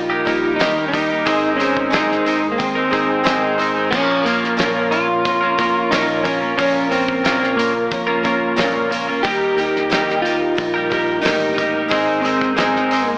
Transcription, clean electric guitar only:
0.10 A#3 D#4 G4
0.26 G3 A#3 D#4 G4
0.60 D#3 G3 A#3 D#4 G4
0.75 A#3 D#4 G4
0.92 G3 A#3 D#4 G4
1.09 A#3 D#4 G4
1.25 G#3 C4 D#4 A#4
1.58 G#3 C4 D#4 A#4
1.93 G#3 C4 D#4 A#4
2.09 C4 D#4 A#4
2.25 G#3 C4 D#4 A#4
2.43 muted clean electric guitar stroke
2.75 C4 D#4 A#4
2.91 G#3 C4 D#4 A#4
3.24 G#3 C4 D#4 A#4
3.41 C4 D#4 A#4
3.58 G#3 C4 D#4 A#4
3.75 C4 D#4 A#4
3.92 A#2 F3 A#3 C#4 F4 A#4
4.25 A#3 C#4 F4 A#4
4.57 A#2 F3 A#3 C#4 F4 A#4
4.74 A#3 C#4 F4 A#4
4.91 A#3 C#4 F4 A#4
5.08 muted clean electric guitar stroke
5.41 A#3 C#4 F4 A#4
5.58 A#3 C#4 F4 A#4
5.91 A#2 F3 A#3 C#4 F4 A#4
6.07 A#3 C#4 F4 A#4
6.24 A#3 C#4 F4 A#4
6.40 A#3 C#4 F4 A#4
6.57 A#2 F3 A#3 C#4 F4 A#4
6.90 A#3 C#4 F4 A#4
7.23 A#2 F3 A#3 C#4 F4 A#4
7.40 A#3 C#4 F4 A#4
7.56 A#3 C#4 F4 A#4
7.74 muted clean electric guitar stroke
8.07 A#3 C#4 F4 A#4
8.23 A#3 C#4 F4 A#4
8.57 A#2 F3 A#3 C#4 F4 A#4
8.73 A#3 C#4 F4 A#4
8.90 A#3 C#4 F4 A#4
9.07 A#3 C#4 F4 A#4
9.23 D#3 G3 A#3 G4 A#4
9.56 G3 A#3 G4 A#4
9.90 D#3 G3 A#3 G4 A#4
10.07 G3 G4 A#4
10.23 G3 A#3 G4 A#4
10.41 muted clean electric guitar stroke
10.74 G3 G4 A#4
10.90 G3 A#3 G4 A#4
11.24 D#3 G3 A#3 G4 A#4
11.41 G3 G4 A#4
11.57 G3 A#3 G4 A#4
11.74 G3 G4 A#4
11.91 G#3 C4 D#4 A#4
12.24 G#3 C4 D#4 A#4
12.57 G#3 C4 D#4 A#4
12.74 C4 D#4 A#4
12.91 G#3 C4 D#4 A#4
13.09 muted clean electric guitar stroke

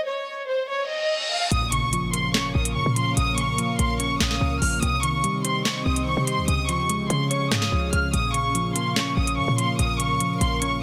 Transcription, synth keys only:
1.51 A#2
1.72 C#3
1.93 F3
2.13 A#3
2.34 C#4
2.55 A#2
2.76 C#3
2.96 F3
3.17 A#2
3.38 C#3
3.59 F3
3.79 A#3
4.00 C#4
4.20 A#2
4.41 C#3
4.62 F3
4.82 C3
5.03 D#3
5.24 G3
5.45 C4
5.65 C5
5.86 C3
6.07 D#3
6.27 G3
6.48 C#3
6.69 F3
6.89 G#3
7.10 C#4
7.31 C#5
7.51 C#3
7.72 F3
7.93 G#3
8.14 A#2
8.34 C#3
8.55 F3
8.76 A#3
8.96 C#4
9.17 A#2
9.38 C#3
9.58 F3
9.79 A#2
10.00 C#3
10.21 F3
10.41 A#3
10.62 C#4

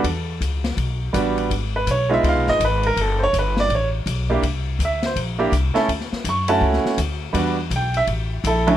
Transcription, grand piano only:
Already playing: A4
1.13 G3 B3 D4 F#4
1.76 B4
1.91 C#5
2.09 G#3 B3 D#4 F4
2.14 E5
2.29 F5
2.49 D#5
2.65 B4
2.87 A#4
3.01 A4
3.19 C5
3.23 C#5
3.39 B4
3.60 D5
3.75 C#5
4.29 A#3 D4 E4 G4
4.85 E5
5.06 C5
5.39 A#3 D4 E4 G4
5.74 A3 C#4 E4 A4
6.29 C#6
6.48 A3 C#4 E4 F#4 A5
7.33 G3 B3 D4 F#4
7.76 G5
7.97 E5
8.47 E4 A4
8.67 D2 F#3 A3 C#4 E4

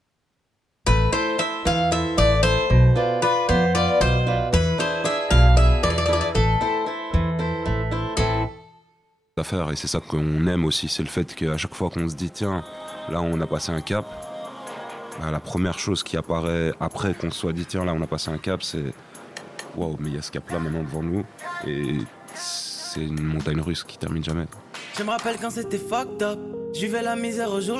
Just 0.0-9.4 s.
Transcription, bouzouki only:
0.86 B4
1.13 C5
1.39 E5
1.67 F5
1.92 E5
2.18 D5
2.43 C5
3.22 B4
3.49 C5
3.75 D5
4.01 C5
4.54 B4
4.80 C5
5.05 E5
5.31 F5
5.57 E5
5.83 D5
5.90 D5
5.98 D5
6.06 D5
6.13 D5
6.21 D5
6.35 A4
8.17 A4

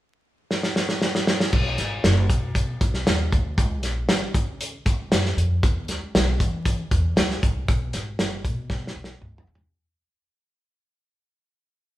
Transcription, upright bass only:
1.53 B1
1.78 G#1
2.04 F#1
2.29 B2
2.81 B1
3.06 D#2
3.32 D2
3.58 C#2
3.83 A#1
4.09 G#1
4.34 C#3
4.86 C#2
5.11 F#2
5.37 F2
5.63 E2
5.89 C#2
6.15 B1
6.40 E3
6.91 E2
7.16 C#2
7.43 C2
7.68 B1
7.94 G#1
8.19 F#1
8.44 B2
8.96 B1
9.21 C#2
9.47 C2

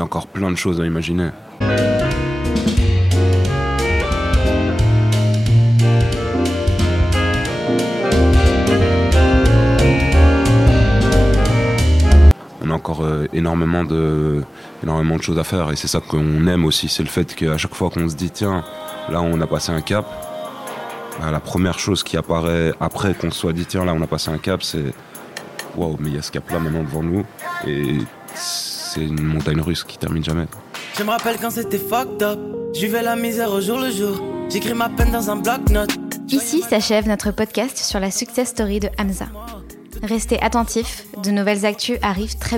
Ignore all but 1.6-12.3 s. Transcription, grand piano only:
1.77 F#3 A#3 B3 D#4
3.11 G#3 A#3 C#4 F4
4.44 G3 A3 C4 D#4
6.33 G3 C4 D4 F4
7.66 A#2 G#3 C4 D4 F4
8.12 G3 A#3 C4 D#4 F4
8.66 G3 A#3 C4 D#4 G4
9.78 G#3 A#3 C4 C#4 F4
10.66 G3 A#3 C4 D4 D#4
11.10 G3 A#3 C4 D4 D#4
12.11 F3 G#3 C4 D4 F4

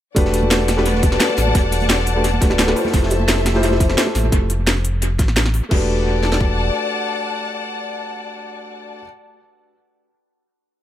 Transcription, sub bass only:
0.16 E1
1.38 A1
1.55 E1
2.42 D1
2.94 F1
4.15 A1
4.32 F1
5.19 A1
5.71 E1

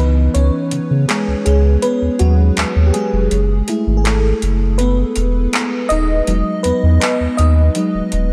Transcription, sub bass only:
Already playing: C#2
0.35 C#2
0.72 C#3
0.90 C#3
1.27 C#2
1.46 C#2
2.02 D#2
2.20 D#2
2.57 D#2
2.76 D#2
3.13 F1
3.31 F#1
3.87 G#1
4.42 F#1
5.16 E1
5.90 D#1
6.27 E1
6.64 E2
6.83 E2
7.20 D#2
7.38 D#2
7.94 D#1
8.13 D#1

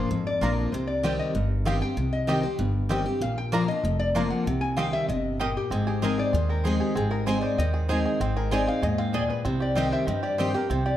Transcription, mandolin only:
0.41 A#3 F4 D5 A#5
1.03 C4 G4 D#5 G5
1.66 C4 G4 D#5 G5
2.28 C4 G4 D#5 G5
2.89 C4 G4 D#5 G5
3.52 A#3 F4 D5 A#5
4.15 A#3 F4 D5 A#5
4.77 C4 G4 D#5 G5
5.39 C4 G4 D#5 G5
6.02 C4 G#4 D#5 G#5
6.64 C4 G#4 D#5 G#5
7.26 C4 G#4 D#5 G#5
7.89 C4 G#4 D#5 G#5
8.51 C4 G#4 D#5 G#5
9.13 C4 G#4 D#5 G#5
9.75 C4 G4 D#5 G5
10.38 C4 G4 D#5 G5

